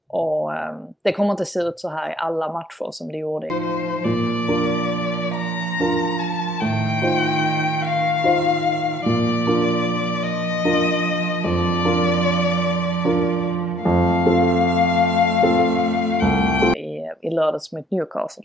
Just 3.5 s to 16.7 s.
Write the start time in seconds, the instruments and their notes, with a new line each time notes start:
Already playing: grand piano A2 D#4 F4 C5, cello F3
3.63 violin C5
4.04 grand piano A#2, cello F3, violin D5
4.48 grand piano D4 F4 A#4
5.35 violin A#5
5.80 grand piano D4 F4 A#4
6.19 violin A5
6.60 grand piano A2, cello D#3, violin G5
7.02 grand piano D#4 F4 C5
7.82 violin F5
8.24 grand piano D#4 F4 C5
9.06 grand piano A#2, cello F3, violin D5
9.47 grand piano D4 F4 A#4
10.23 violin D#5
10.65 grand piano D4 F4 A#4
11.44 grand piano F2, violin D5
11.85 grand piano D4 F4 A#4
13.05 grand piano D4 F4 A#4
13.83 grand piano F2, cello A3, violin F5
14.26 grand piano C4 F4 A4
15.43 grand piano C4 F4 A4
16.20 grand piano C2, violin G5
16.62 grand piano C4 F4 A4